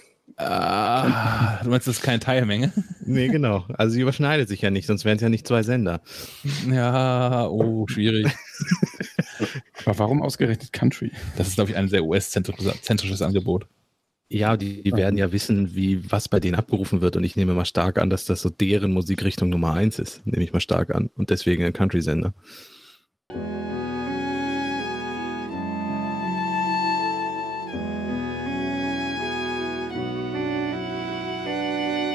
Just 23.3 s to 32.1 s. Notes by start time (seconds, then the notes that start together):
Already playing: F#4
23.34 E2 G#3 F#4 E5 G#5
23.70 B2 B3
24.06 F#3 C#4
24.43 E4
24.80 B3 G#4
25.16 E4
25.52 F#2 F#3 G#3 E4 A5
25.88 C#3
26.24 F#3
26.62 E4
26.99 A4
27.36 E4
27.71 E2 G#3 F#4 E5 G#5
28.09 B2 B3
28.47 F#3 C#4
28.85 E4
29.20 B3 G#4
29.58 E4
29.94 B1 B3 F#5
30.33 F#2 D4
30.71 F#3 E4
31.09 F#4
31.45 D4 B4
31.82 F#4